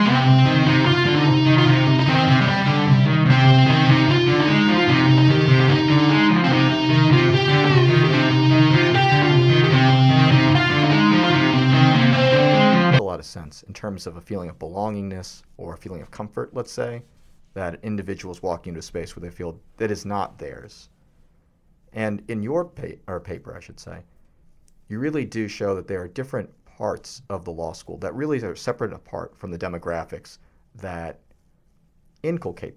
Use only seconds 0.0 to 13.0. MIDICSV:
0, 0, Header, 1, 4, 480
1, 0, Start_track
1, 0, Key_signature, -3, "minor"
1, 0, Tempo, 402145
1, 78, Time_signature, 4, 2, 24, 8
1, 15502, End_track
2, 0, Start_track
2, 0, Title_t, "Lead electric guitar"
2, 0, Program_c, 0, 29
2, 58, Note_on_c, 0, 60, 81
2, 792, Note_on_c, 0, 63, 76
2, 807, Note_off_c, 0, 60, 0
2, 1016, Note_off_c, 0, 63, 0
2, 1022, Note_on_c, 0, 65, 85
2, 1362, Note_off_c, 0, 65, 0
2, 1384, Note_on_c, 0, 63, 83
2, 1835, Note_off_c, 0, 63, 0
2, 1887, Note_on_c, 0, 65, 72
2, 2020, Note_off_c, 0, 65, 0
2, 2020, Note_on_c, 0, 63, 89
2, 2372, Note_off_c, 0, 63, 0
2, 2387, Note_on_c, 0, 63, 74
2, 2483, Note_off_c, 0, 63, 0
2, 2492, Note_on_c, 0, 60, 77
2, 2854, Note_off_c, 0, 60, 0
2, 2871, Note_on_c, 0, 55, 70
2, 2960, Note_off_c, 0, 55, 0
2, 2974, Note_on_c, 0, 55, 81
2, 3637, Note_off_c, 0, 55, 0
2, 3943, Note_on_c, 0, 60, 90
2, 4417, Note_off_c, 0, 60, 0
2, 4432, Note_on_c, 0, 60, 83
2, 4661, Note_off_c, 0, 60, 0
2, 4666, Note_on_c, 0, 63, 90
2, 4889, Note_on_c, 0, 65, 92
2, 4899, Note_off_c, 0, 63, 0
2, 5237, Note_on_c, 0, 63, 77
2, 5254, Note_off_c, 0, 65, 0
2, 5685, Note_off_c, 0, 63, 0
2, 5699, Note_on_c, 0, 65, 82
2, 5833, Note_off_c, 0, 65, 0
2, 5844, Note_on_c, 0, 63, 102
2, 6174, Note_off_c, 0, 63, 0
2, 6189, Note_on_c, 0, 63, 85
2, 6318, Note_off_c, 0, 63, 0
2, 6333, Note_on_c, 0, 67, 93
2, 6662, Note_off_c, 0, 67, 0
2, 6689, Note_on_c, 0, 67, 94
2, 6791, Note_on_c, 0, 63, 90
2, 6808, Note_off_c, 0, 67, 0
2, 7468, Note_off_c, 0, 63, 0
2, 7689, Note_on_c, 0, 60, 56
2, 7767, Note_off_c, 0, 60, 0
2, 7788, Note_on_c, 0, 63, 96
2, 8446, Note_off_c, 0, 63, 0
2, 8510, Note_on_c, 0, 65, 84
2, 8759, Note_off_c, 0, 65, 0
2, 8759, Note_on_c, 0, 67, 91
2, 9110, Note_off_c, 0, 67, 0
2, 9135, Note_on_c, 0, 65, 89
2, 9592, Note_off_c, 0, 65, 0
2, 9597, Note_on_c, 0, 67, 89
2, 9691, Note_off_c, 0, 67, 0
2, 9711, Note_on_c, 0, 63, 96
2, 10436, Note_off_c, 0, 63, 0
2, 10438, Note_on_c, 0, 65, 86
2, 10674, Note_off_c, 0, 65, 0
2, 10674, Note_on_c, 0, 67, 98
2, 11008, Note_off_c, 0, 67, 0
2, 11013, Note_on_c, 0, 65, 90
2, 11452, Note_off_c, 0, 65, 0
2, 11507, Note_on_c, 0, 67, 82
2, 11616, Note_off_c, 0, 67, 0
2, 11616, Note_on_c, 0, 60, 91
2, 12309, Note_off_c, 0, 60, 0
2, 12314, Note_on_c, 0, 63, 90
2, 12539, Note_off_c, 0, 63, 0
2, 12593, Note_on_c, 0, 65, 86
2, 12927, Note_off_c, 0, 65, 0
2, 12932, Note_on_c, 0, 63, 89
2, 13409, Note_off_c, 0, 63, 0
2, 13414, Note_on_c, 0, 65, 79
2, 13542, Note_off_c, 0, 65, 0
2, 13542, Note_on_c, 0, 63, 92
2, 13768, Note_off_c, 0, 63, 0
2, 13768, Note_on_c, 0, 60, 82
2, 13997, Note_off_c, 0, 60, 0
2, 14011, Note_on_c, 0, 60, 68
2, 14228, Note_off_c, 0, 60, 0
2, 14256, Note_on_c, 0, 58, 81
2, 14476, Note_off_c, 0, 58, 0
2, 14476, Note_on_c, 0, 60, 70
2, 15196, Note_off_c, 0, 60, 0
2, 15447, Note_on_c, 0, 72, 96
2, 15502, Note_off_c, 0, 72, 0
2, 15502, End_track
3, 0, Start_track
3, 0, Title_t, "Overdriven electric guitar"
3, 0, Program_c, 1, 29
3, 61, Note_on_c, 1, 48, 96
3, 296, Note_off_c, 1, 48, 0
3, 310, Note_on_c, 1, 48, 57
3, 505, Note_off_c, 1, 48, 0
3, 546, Note_on_c, 1, 51, 84
3, 780, Note_off_c, 1, 51, 0
3, 785, Note_on_c, 1, 48, 96
3, 1018, Note_off_c, 1, 48, 0
3, 1259, Note_on_c, 1, 50, 94
3, 1496, Note_off_c, 1, 50, 0
3, 1501, Note_on_c, 1, 48, 60
3, 1699, Note_off_c, 1, 48, 0
3, 1743, Note_on_c, 1, 51, 96
3, 1975, Note_off_c, 1, 51, 0
3, 1980, Note_on_c, 1, 48, 93
3, 2220, Note_off_c, 1, 48, 0
3, 2233, Note_on_c, 1, 48, 59
3, 2425, Note_off_c, 1, 48, 0
3, 2472, Note_on_c, 1, 51, 90
3, 2706, Note_off_c, 1, 51, 0
3, 2716, Note_on_c, 1, 48, 99
3, 2945, Note_off_c, 1, 48, 0
3, 3178, Note_on_c, 1, 50, 98
3, 3419, Note_off_c, 1, 50, 0
3, 3424, Note_on_c, 1, 48, 62
3, 3622, Note_off_c, 1, 48, 0
3, 3643, Note_on_c, 1, 51, 101
3, 3880, Note_off_c, 1, 51, 0
3, 3885, Note_on_c, 1, 48, 91
3, 4117, Note_off_c, 1, 48, 0
3, 4132, Note_on_c, 1, 48, 59
3, 4336, Note_off_c, 1, 48, 0
3, 4374, Note_on_c, 1, 51, 88
3, 4608, Note_off_c, 1, 51, 0
3, 4613, Note_on_c, 1, 48, 100
3, 4852, Note_off_c, 1, 48, 0
3, 5102, Note_on_c, 1, 50, 99
3, 5343, Note_off_c, 1, 50, 0
3, 5347, Note_on_c, 1, 56, 80
3, 5586, Note_off_c, 1, 56, 0
3, 5590, Note_on_c, 1, 53, 95
3, 5825, Note_off_c, 1, 53, 0
3, 5830, Note_on_c, 1, 48, 99
3, 6050, Note_off_c, 1, 48, 0
3, 6065, Note_on_c, 1, 48, 58
3, 6264, Note_off_c, 1, 48, 0
3, 6307, Note_on_c, 1, 51, 87
3, 6531, Note_off_c, 1, 51, 0
3, 6536, Note_on_c, 1, 48, 94
3, 6781, Note_off_c, 1, 48, 0
3, 7039, Note_on_c, 1, 50, 99
3, 7272, Note_off_c, 1, 50, 0
3, 7275, Note_on_c, 1, 56, 79
3, 7511, Note_off_c, 1, 56, 0
3, 7519, Note_on_c, 1, 53, 87
3, 7745, Note_off_c, 1, 53, 0
3, 7749, Note_on_c, 1, 48, 100
3, 7981, Note_off_c, 1, 48, 0
3, 7996, Note_on_c, 1, 48, 56
3, 8190, Note_off_c, 1, 48, 0
3, 8236, Note_on_c, 1, 51, 97
3, 8470, Note_off_c, 1, 51, 0
3, 8474, Note_on_c, 1, 48, 85
3, 8701, Note_off_c, 1, 48, 0
3, 8939, Note_on_c, 1, 50, 100
3, 9182, Note_off_c, 1, 50, 0
3, 9188, Note_on_c, 1, 48, 67
3, 9386, Note_off_c, 1, 48, 0
3, 9412, Note_on_c, 1, 51, 100
3, 9648, Note_off_c, 1, 51, 0
3, 9653, Note_on_c, 1, 48, 101
3, 9899, Note_off_c, 1, 48, 0
3, 9911, Note_on_c, 1, 48, 62
3, 10107, Note_off_c, 1, 48, 0
3, 10148, Note_on_c, 1, 51, 100
3, 10386, Note_off_c, 1, 51, 0
3, 10392, Note_on_c, 1, 48, 92
3, 10626, Note_off_c, 1, 48, 0
3, 10880, Note_on_c, 1, 50, 100
3, 11109, Note_off_c, 1, 50, 0
3, 11113, Note_on_c, 1, 48, 60
3, 11308, Note_off_c, 1, 48, 0
3, 11337, Note_on_c, 1, 51, 98
3, 11576, Note_off_c, 1, 51, 0
3, 11581, Note_on_c, 1, 48, 99
3, 11800, Note_off_c, 1, 48, 0
3, 11815, Note_on_c, 1, 48, 62
3, 12018, Note_off_c, 1, 48, 0
3, 12055, Note_on_c, 1, 51, 98
3, 12297, Note_off_c, 1, 51, 0
3, 12301, Note_on_c, 1, 48, 97
3, 12520, Note_off_c, 1, 48, 0
3, 12772, Note_on_c, 1, 50, 93
3, 13010, Note_on_c, 1, 56, 89
3, 13017, Note_off_c, 1, 50, 0
3, 13257, Note_off_c, 1, 56, 0
3, 13261, Note_on_c, 1, 53, 105
3, 13492, Note_off_c, 1, 53, 0
3, 13496, Note_on_c, 1, 48, 106
3, 13740, Note_off_c, 1, 48, 0
3, 13755, Note_on_c, 1, 48, 58
3, 13948, Note_off_c, 1, 48, 0
3, 13992, Note_on_c, 1, 51, 101
3, 14227, Note_off_c, 1, 51, 0
3, 14232, Note_on_c, 1, 48, 92
3, 14457, Note_off_c, 1, 48, 0
3, 14708, Note_on_c, 1, 50, 93
3, 14945, Note_off_c, 1, 50, 0
3, 14952, Note_on_c, 1, 56, 90
3, 15185, Note_on_c, 1, 53, 106
3, 15187, Note_off_c, 1, 56, 0
3, 15416, Note_off_c, 1, 53, 0
3, 15421, Note_on_c, 1, 48, 104
3, 15502, Note_off_c, 1, 48, 0
3, 15502, End_track
4, 0, Start_track
4, 0, Title_t, "Muted overdriven electric guitar strokes"
4, 1032, Note_on_c, 9, 29, 52
4, 1151, Note_off_c, 9, 29, 0
4, 2959, Note_on_c, 9, 29, 55
4, 3078, Note_off_c, 9, 29, 0
4, 4866, Note_on_c, 9, 29, 52
4, 4985, Note_off_c, 9, 29, 0
4, 6797, Note_on_c, 9, 29, 46
4, 6916, Note_off_c, 9, 29, 0
4, 8716, Note_on_c, 9, 29, 54
4, 8835, Note_off_c, 9, 29, 0
4, 10640, Note_on_c, 9, 29, 55
4, 10759, Note_off_c, 9, 29, 0
4, 12535, Note_on_c, 9, 29, 50
4, 12654, Note_off_c, 9, 29, 0
4, 14472, Note_on_c, 9, 29, 55
4, 14591, Note_off_c, 9, 29, 0
4, 15502, End_track
0, 0, End_of_file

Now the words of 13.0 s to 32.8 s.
a lot of sense in terms of a feeling of belongingness or a feeling of comfort. Let's say that individuals walking into a space where they feel that is not theirs and in your pa- or paper, I should say, you really do show that there are different parts of the law school that really are separate apart from the demographics that inculcate